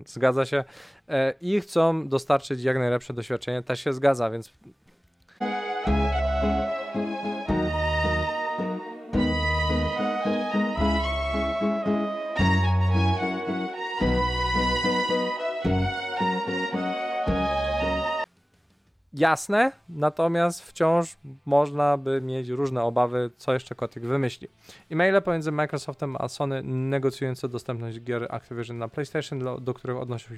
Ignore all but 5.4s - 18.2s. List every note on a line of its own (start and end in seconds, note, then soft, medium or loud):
5.40 5.84 G#3 medium
5.40 5.84 D#4 medium
5.40 5.86 G#4 loud
5.40 5.84 B4 medium
5.40 5.86 F#5 loud
5.85 6.57 C#2 loud
5.85 6.04 C#3 medium
5.85 7.47 G#3 medium
5.85 6.03 G#3 medium
5.85 6.04 C#4 medium
5.85 7.46 E4 medium
5.85 6.04 E4 medium
5.85 6.04 G#4 medium
5.85 7.47 C#5 medium
5.85 7.22 E5 loud
5.85 6.15 G#5 loud
6.13 6.20 F#5 medium
6.19 6.27 E5 medium
6.26 6.68 F#5 medium
6.41 6.58 G#3 soft
6.41 6.58 C#4 medium
6.41 6.58 E4 medium
6.41 6.59 G#4 medium
6.68 6.93 E5 medium
6.94 7.11 G#3 medium
6.94 7.11 C#4 medium
6.94 7.12 E4 medium
6.94 7.12 G#4 medium
6.94 7.46 G#5 medium
7.23 7.38 G#3 medium
7.23 7.39 C#4 medium
7.23 7.39 E4 medium
7.23 7.40 G#4 medium
7.48 8.20 D#2 loud
7.48 7.65 D#3 medium
7.48 7.66 F#3 medium
7.48 10.74 A#3 medium
7.48 7.66 D#4 medium
7.48 9.12 D#4 medium
7.48 9.11 F#4 medium
7.48 7.66 F#4 medium
7.48 7.66 A#4 medium
7.48 8.83 D#5 loud
7.48 8.84 A#5 loud
8.02 8.20 F#3 medium
8.02 8.20 D#4 medium
8.02 8.21 F#4 medium
8.02 8.21 A#4 medium
8.58 8.75 F#3 medium
8.58 8.76 D#4 medium
8.58 8.76 F#4 medium
8.58 8.76 A#4 medium
9.12 9.84 D#2 medium
9.12 9.30 D#3 medium
9.12 9.30 G#3 medium
9.12 12.36 G#3 medium
9.12 10.75 B3 medium
9.12 9.31 B3 medium
9.12 9.30 D#4 medium
9.12 9.31 A#4 medium
9.12 10.78 D#5 loud
9.18 9.95 B5 loud
9.68 9.85 G#3 medium
9.68 9.85 B3 medium
9.68 9.86 D#4 medium
9.68 9.86 A#4 medium
9.98 10.13 G#3 medium
9.98 10.13 B3 soft
9.98 10.13 D#4 medium
9.98 10.14 A#4 medium
9.98 10.24 F#5 medium
10.24 10.41 G#3 medium
10.24 10.41 B3 medium
10.24 10.41 D#4 medium
10.24 10.41 A#4 medium
10.24 10.51 G#5 loud
10.53 10.68 G#3 medium
10.53 10.68 B3 medium
10.53 10.68 D#4 medium
10.53 10.68 A#4 medium
10.53 10.78 A#5 medium
10.76 11.47 C#2 medium
10.76 10.95 C#3 medium
10.76 10.95 G#3 medium
10.76 10.96 C#4 medium
10.76 13.98 E4 medium
10.76 12.37 C#5 medium
10.76 11.85 E5 loud
10.76 11.03 B5 loud
10.81 10.96 E4 medium
10.81 10.96 G#4 medium
11.04 11.59 C#6 loud
11.33 11.49 G#3 medium
11.33 11.49 C#4 medium
11.33 11.49 E4 medium
11.33 11.49 G#4 medium
11.61 11.75 G#3 soft
11.61 11.75 C#4 medium
11.61 11.76 E4 soft
11.61 11.76 G#4 medium
11.83 12.02 G#3 medium
11.83 12.02 C#4 medium
11.83 12.03 E4 medium
11.83 12.03 G#4 medium
11.83 12.41 D#5 loud
12.37 13.09 F#2 loud
12.37 12.56 F#3 medium
12.37 12.56 C#4 medium
12.37 12.56 E4 medium
12.37 15.61 F#4 medium
12.37 13.99 A#4 medium
12.37 12.57 A#4 medium
12.37 13.76 C#5 medium
12.37 12.65 A#5 loud
12.66 12.79 G#5 medium
12.81 12.92 A#5 medium
12.94 13.10 F#3 medium
12.94 13.10 C#4 medium
12.94 13.11 E4 medium
12.94 13.11 A#4 medium
12.94 13.20 G#5 loud
13.20 13.36 F#3 medium
13.20 13.37 C#4 medium
13.20 13.37 E4 medium
13.20 13.37 A#4 medium
13.20 13.46 F#5 medium
13.47 13.64 F#3 medium
13.47 13.64 C#4 medium
13.47 13.64 E4 medium
13.47 13.65 A#4 medium
13.47 13.73 F#5 medium
13.77 14.02 A#5 loud
13.95 14.04 A#4 medium
14.00 14.72 B1 medium
14.00 14.17 B2 medium
14.00 14.17 D#3 medium
14.00 14.18 F#3 medium
14.00 14.18 B3 medium
14.00 15.63 D#4 medium
14.00 14.18 D#4 medium
14.00 14.18 B4 medium
14.00 15.64 B4 medium
14.00 15.11 B4 medium
14.00 15.39 B5 loud
14.54 14.72 F#3 medium
14.54 14.72 B3 medium
14.54 14.72 D#4 medium
14.54 14.73 B4 medium
14.83 14.99 F#3 medium
14.83 14.99 B3 soft
14.83 14.99 D#4 medium
14.83 15.00 B4 medium
15.08 15.26 F#3 medium
15.08 15.27 B3 medium
15.08 15.27 D#4 medium
15.08 15.27 B4 medium
15.08 15.38 D#5 loud
15.39 15.51 B4 medium
15.39 15.64 E5 medium
15.64 15.83 F#1 loud
15.64 15.82 F#3 medium
15.64 18.24 A#3 medium
15.64 15.82 C#4 medium
15.64 15.82 F#4 medium
15.64 18.24 F#4 medium
15.64 16.77 A#4 medium
15.64 15.82 A#4 medium
15.64 18.24 C#5 medium
15.64 16.19 F#5 loud
16.18 16.37 F#3 medium
16.18 16.37 C#4 medium
16.18 16.37 F#4 medium
16.18 16.37 A#4 medium
16.18 16.47 A#5 loud
16.46 16.62 F#3 medium
16.46 16.63 C#4 soft
16.46 16.63 F#4 medium
16.46 16.63 A#4 medium
16.46 16.72 A#5 loud
16.72 16.90 F#3 soft
16.72 16.91 C#4 medium
16.72 16.91 F#4 medium
16.72 16.91 A#4 medium
16.72 18.24 D#5 loud
16.72 17.24 F#5 medium
17.26 17.98 C#2 loud
17.26 17.44 F#3 medium
17.26 17.44 C#4 medium
17.26 17.44 F#4 medium
17.26 17.44 A#4 medium
17.26 17.79 G#5 loud
17.80 17.98 F#3 medium
17.80 17.98 C#4 medium
17.80 17.99 F#4 medium
17.80 17.99 A#4 medium
17.80 18.24 A#5 medium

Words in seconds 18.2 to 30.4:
jasne, natomiast wciąż można by mieć różne obawy, co jeszcze Kotick wymyśli. E-maile pomiędzy Microsoftem a Sony negocjujące dostępność gier Activision na PlayStation, do, do których odnosił